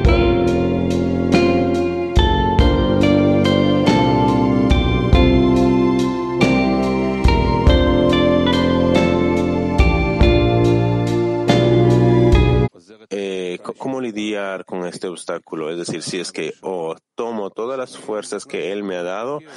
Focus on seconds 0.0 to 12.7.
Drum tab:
HH |xxxxxx|xxxxxx|xxxxxx|xxxxxx|
SD |---o--|---o--|---o--|---o--|
BD |o----o|o----o|o----o|o----o|

HH |xxxxxx|
SD |---o--|
BD |o----o|